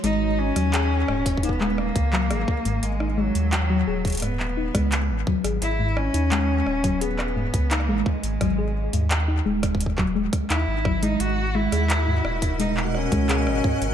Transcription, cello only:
X:1
M:4/4
L:1/16
Q:1/4=86
K:B
V:1 name="Cello"
D2 C6 B,2 A,6 | G,2 F,6 B,6 z2 | E2 C6 B,4 A,2 G,2- | G,4 z8 E3 D |
F2 E6 D2 C6 |]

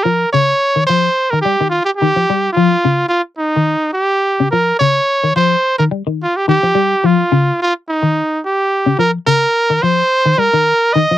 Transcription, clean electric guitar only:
X:1
M:4/4
L:1/16
Q:"Swing 16ths" 1/4=108
K:Dblyd
V:1 name="Clean electric guitar" clef=bass
F,2 D,2 z E, F,2 z E, G, E,2 z E, F, | G,2 F,2 D,2 z3 E,2 z4 D, | F,2 D,2 z E, F,2 z E, G, E,2 z E, F, | G,2 F,2 D,2 z3 E,2 z4 D, |
F,2 D,2 z E, F,2 z E, G, E,2 z E, F, |]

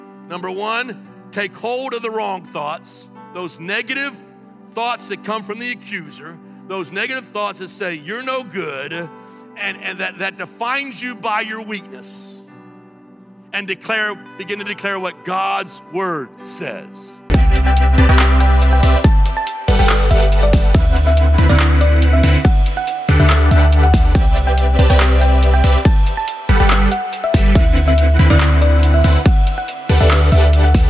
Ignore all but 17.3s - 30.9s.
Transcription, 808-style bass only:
X:1
M:4/4
L:1/16
Q:1/4=141
K:G
V:1 name="808-style bass" clef=bass
C,,6 C,, C,,6- C,, C,, z | z6 G,,, G,,,3 G,,,6 | D,,6 D,, D,,6- D,, D,, z | z6 D,, D,,3 D,,6 |
C,,6 C,, C,,6- C,, C,, z | z6 G,,, G,,,3 z4 G,,,2 | D,,6 D,, D,,6- D,, D,, z | z6 D,, D,,3 D,,6 |]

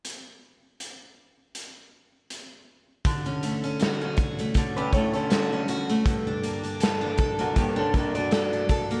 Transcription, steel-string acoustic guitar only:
X:1
M:4/4
L:1/16
Q:"Swing 16ths" 1/4=80
K:D
V:1 name="Steel-string acoustic guitar"
z16 | D, C A, C F C F A, D, C A, C F C F A, | G,, D _B, D A D A B, G,, D B, D A D A B, |]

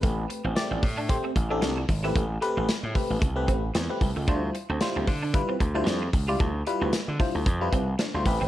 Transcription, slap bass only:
X:1
M:4/4
L:1/16
Q:"Swing 16ths" 1/4=113
K:Ddor
V:1 name="Slap bass" clef=bass
A,,,2 z A,,, z A,,, A,,3 z A,,,2 C,,2 ^G,,,2 | A,,,2 z A,,, z A,, z A,,, C,,2 A,,,2 E,, z C,, ^C,, | D,,2 z D,, z D,, D,3 z D,,2 F,,2 ^C,,2 | D,,2 z D,, z D, z D,, F,,2 C,,2 z D,, A,,, ^G,,, |]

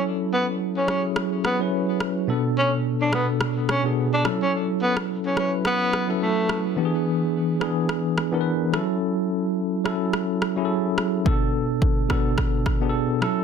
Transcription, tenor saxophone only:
X:1
M:4/4
L:1/16
Q:"Swing 16ths" 1/4=107
K:F#m
V:1 name="Tenor saxophone"
z2 B, z2 C C z3 B, z4 z | z2 C z2 D B, z3 C z2 D z C | z2 B, z2 C C z B,3 z A,3 z | z16 |
z16 | z16 |]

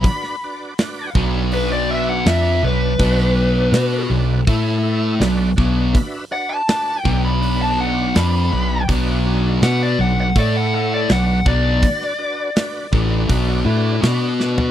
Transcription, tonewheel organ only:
X:1
M:4/4
L:1/8
Q:1/4=82
K:Bm
V:1 name="Tonewheel organ"
[DFBd] [DFBd] [DFBd] [DFBd] [DFBd] [DFBd] [DBd] [DFBd] | [DFBd] [DFBd] [DFBd] [DFBd] [A,EAe] [A,EAe] [DFBd] [DFBd] | [DFBe] [DFBd] [DFBd] [DFBd] [DFBd] [DFBd] [DBd] [DFBd] | [DFBd] [DFBd] [DFBd] [DFBd] [A,EAe] [A,EAe] [DFBd] [DFBd] |
[DFBd] [DFBd] [DFBd] [DFBd] [DFBd] [DFBd] [DFBd] [DFBd] |]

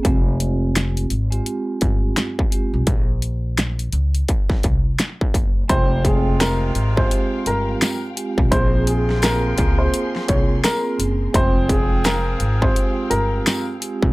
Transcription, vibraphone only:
X:1
M:4/4
L:1/16
Q:"Swing 16ths" 1/4=85
K:Fm
V:1 name="Vibraphone"
[A,CFG]6 z [A,CFG]6 z [A,CFG]2 | z16 | [A,CFg]6 z [A,CFG]6 z [A,CFG]2 | [B,CFA]6 [B,CFA]6 [B,CA]2 [B,CDA]2 |
[A,CFg]6 z [A,CFG]6 z [A,CFG]2 |]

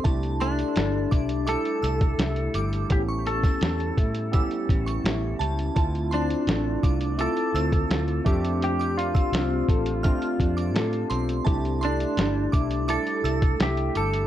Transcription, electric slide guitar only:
X:1
M:4/4
L:1/8
Q:1/4=84
K:C
V:1 name="Electric slide guitar"
z D3 A4 | G A6 z | z D3 A4 | G F6 z |
z D3 A2 G A |]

